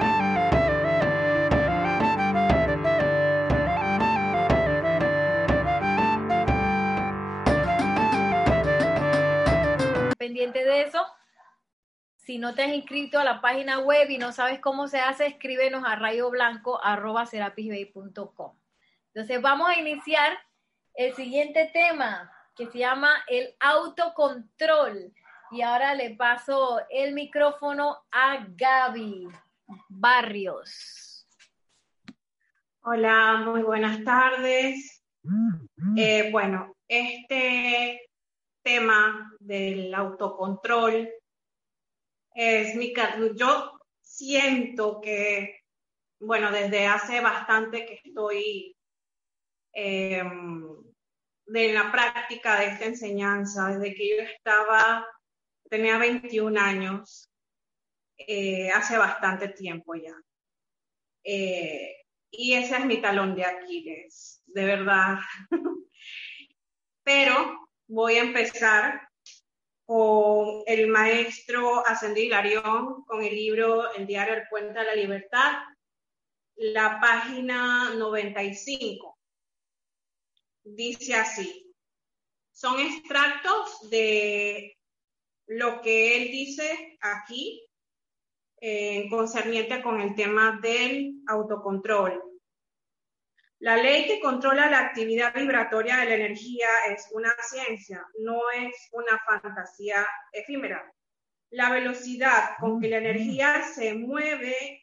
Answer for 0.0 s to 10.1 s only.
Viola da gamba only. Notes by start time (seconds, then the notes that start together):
0.00 A3
0.17 G3
0.34 F3
0.49 E3
0.55 D3 E3
0.65 D3
0.83 E3
1.00 D3
1.51 D3
1.67 F3
2.00 A3
2.16 G3
2.50 E3
2.66 D3
2.99 D3
3.50 D3
3.65 F3
3.83 G3
3.98 A3
4.17 G3
4.34 F3
4.49 E3
4.67 D3
4.84 E3
5.01 D3
5.27 E3 F3
5.50 D3
5.55 E3
5.62 D3
5.81 G3
5.99 A3
6.32 F3
6.47 G3
7.48 D3
7.63 F3
7.81 G3
7.97 A3
8.13 G3
8.31 F3
8.47 E3
8.63 D3
8.81 E3
8.95 D3
9.45 E3
9.56 E3
9.61 D3
9.74 C3 D3
9.95 B2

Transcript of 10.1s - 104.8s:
pendiente de eso. Si no te has inscrito a la página web y no sabes cómo se hace, escríbenos a rayoblanco.com. Entonces vamos a iniciar el siguiente tema que se llama el autocontrol. Y ahora le paso el micrófono a Gaby Barrios. Hola, muy buenas tardes. Eh, bueno, este tema del autocontrol es mi yo siento que bueno desde hace bastante que estoy eh, en la práctica de esta enseñanza desde que yo estaba tenía 21 años eh, hace bastante tiempo ya eh, y ese es mi talón de Aquiles, de verdad. Pero voy a empezar con el maestro Ascendido Hilarión, con el libro El diario El Puente de la Libertad, la página 95. Dice así, son extractos de lo que él dice aquí eh, concerniente con el tema del autocontrol. La ley que controla la actividad vibratoria de la energía es una ciencia, no es una fantasía efímera. La velocidad con que la energía se mueve